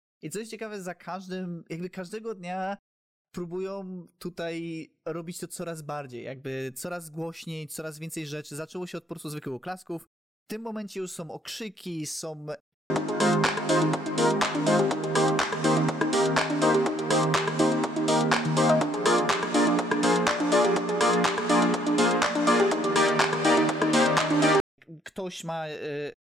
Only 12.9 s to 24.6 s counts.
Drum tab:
HH |xxoxxxoxxxoxxxox|xxoxxxoxxxoxxxox|xxoxxxoxxxoxxxox|xxoxxxoxxxoxxxox|
CP |----x-------x---|----x-------x---|----x-------x---|----x-------x---|
SD |--r--r----------|--r--r---r------|--r--r----------|--r--r---r------|
BD |o---o---o---o---|o---o---o---o---|o---o---o---o---|o---o---o---o---|

HH |xxoxxxoxxxoxxxox|xxoxxxoxxxoxxxox|
CP |----x-------x---|----x-------x---|
SD |--r--r----------|--r--r---r------|
BD |o---o---o---o---|o---o---o---o---|